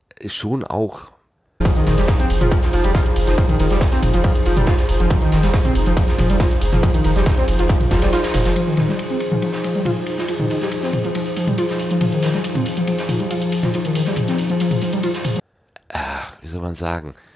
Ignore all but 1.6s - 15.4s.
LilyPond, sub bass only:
\new Staff \with { instrumentName = "Sub bass" } { \clef bass \time 4/4 \key f \minor \tempo 4 = 139 r8 f,,16 f,,16 r8 f,,16 f,,16 r8 f,,16 f,,16 r8 f,,16 f,,16 | r8 f,,16 f,,16 r8 f,,16 f,,16 r8 f,,16 f,,16 r8 f,,16 f,,16 | r8 f,,16 f,,16 r8 f,,16 f,,16 r8 f,,16 f,,16 r8 f,,16 f,,16 | r8 f,,16 f,,16 r8 f,,16 f,,16 r8 f,,16 f,,16 r8 f,,16 f,,16 |
r1 | r1 | r1 | r1 | }